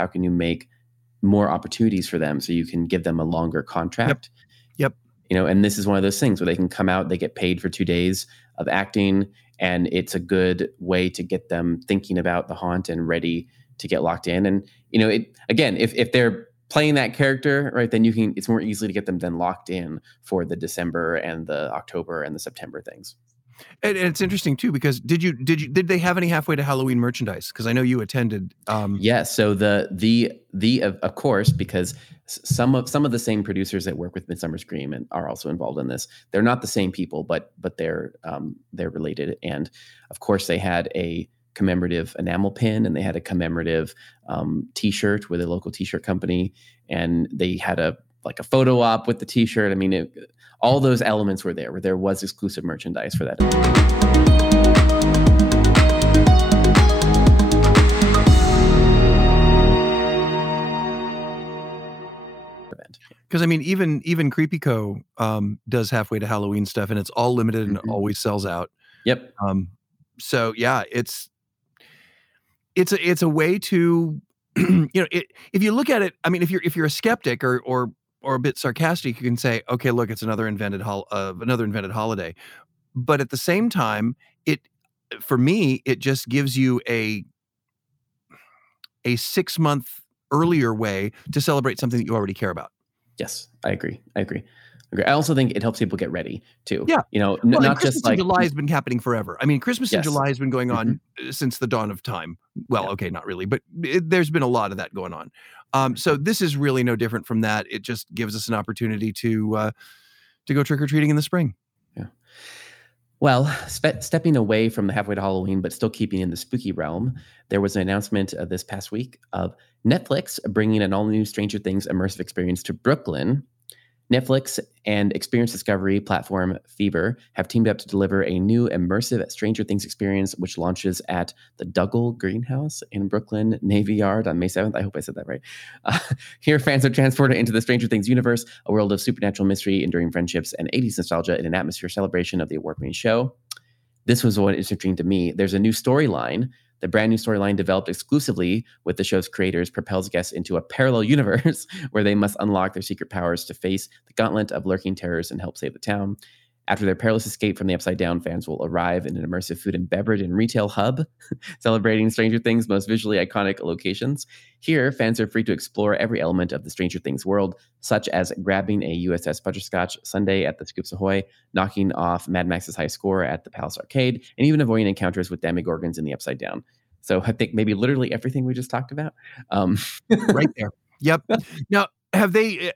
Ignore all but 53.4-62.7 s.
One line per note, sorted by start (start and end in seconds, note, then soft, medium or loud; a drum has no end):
53.40 58.23 D#3 medium
53.40 58.23 G#3 medium
53.40 58.23 B3 medium
53.40 54.17 F#4 loud
53.40 54.17 F#5 loud
53.52 53.72 B1 loud
53.52 53.63 F#4 medium
53.52 closed hi-hat loud
53.64 53.70 F#4 medium
53.64 cross-stick medium
53.64 clap soft
53.64 closed hi-hat medium
53.77 53.83 D#4 loud
53.77 kick loud
53.77 clap loud
53.77 closed hi-hat medium
53.89 closed hi-hat medium
54.02 54.22 B1 loud
54.02 cross-stick medium
54.02 closed hi-hat loud
54.02 low conga loud
54.14 54.24 D#4 loud
54.14 closed hi-hat medium
54.27 55.67 D#4 loud
54.27 54.37 D#4 medium
54.27 55.67 D#5 loud
54.27 kick loud
54.27 closed hi-hat medium
54.39 cross-stick medium
54.39 closed hi-hat medium
54.52 54.72 G#1 loud
54.52 54.64 D#4 medium
54.52 closed hi-hat loud
54.52 low conga loud
54.64 54.70 F#4 medium
54.64 closed hi-hat medium
54.77 54.87 F#4 loud
54.77 kick loud
54.77 cross-stick medium
54.77 clap loud
54.77 closed hi-hat medium
54.89 55.01 D#5 loud
54.89 closed hi-hat medium
55.02 55.12 G#1 medium
55.02 closed hi-hat loud
55.14 55.35 G#1 medium
55.14 cross-stick medium
55.14 closed hi-hat medium
55.27 kick loud
55.27 closed hi-hat medium
55.39 55.49 D#4 medium
55.39 closed hi-hat medium
55.39 low conga loud
55.52 55.72 G#1 loud
55.52 55.63 F#4 medium
55.52 cross-stick medium
55.52 closed hi-hat loud
55.64 55.70 F#4 medium
55.64 closed hi-hat medium
55.77 55.83 D#4 loud
55.77 56.23 D#4 medium
55.77 56.23 D#5 medium
55.77 kick loud
55.77 clap loud
55.77 closed hi-hat medium
55.89 cross-stick medium
55.89 closed hi-hat medium
56.02 56.22 G#1 loud
56.02 closed hi-hat loud
56.14 56.24 D#4 loud
56.14 closed hi-hat medium
56.27 56.37 D#4 medium
56.27 56.73 F#4 loud
56.27 56.73 F#5 medium
56.27 kick loud
56.27 cross-stick medium
56.27 closed hi-hat medium
56.39 closed hi-hat medium
56.52 56.72 G#1 loud
56.52 56.64 D#4 medium
56.52 closed hi-hat loud
56.52 low conga loud
56.64 56.70 F#4 medium
56.64 cross-stick medium
56.64 closed hi-hat medium
56.77 56.87 F#4 loud
56.77 58.17 G#4 loud
56.77 58.17 G#5 loud
56.77 kick loud
56.77 clap loud
56.77 closed hi-hat medium
56.89 57.01 D#5 loud
56.89 closed hi-hat medium
57.02 57.12 G#1 medium
57.02 cross-stick medium
57.02 closed hi-hat loud
57.14 57.35 G#1 medium
57.14 closed hi-hat medium
57.27 kick loud
57.27 closed hi-hat medium
57.39 57.49 D#4 medium
57.39 cross-stick medium
57.39 closed hi-hat medium
57.39 low conga loud
57.52 57.72 G#1 loud
57.52 57.62 D#4 medium
57.52 closed hi-hat loud
57.64 57.74 D#5 medium
57.64 clap soft
57.64 closed hi-hat medium
57.77 57.87 D#4 medium
57.77 kick loud
57.77 cross-stick medium
57.77 clap loud
57.77 closed hi-hat medium
57.89 closed hi-hat medium
58.02 58.22 G#1 medium
58.02 closed hi-hat loud
58.02 low conga medium
58.14 58.20 D#5 loud
58.14 cross-stick medium
58.14 closed hi-hat medium
58.27 59.73 D#1 loud
58.27 61.78 D#3 medium
58.27 61.78 A#3 medium
58.27 58.50 D#4 medium
58.27 61.78 F#4 loud
58.27 61.78 F#4 medium
58.27 61.78 D#5 medium
58.27 61.78 F#5 loud
58.27 61.78 A#5 medium
58.27 kick loud
58.27 crash medium
58.27 impact medium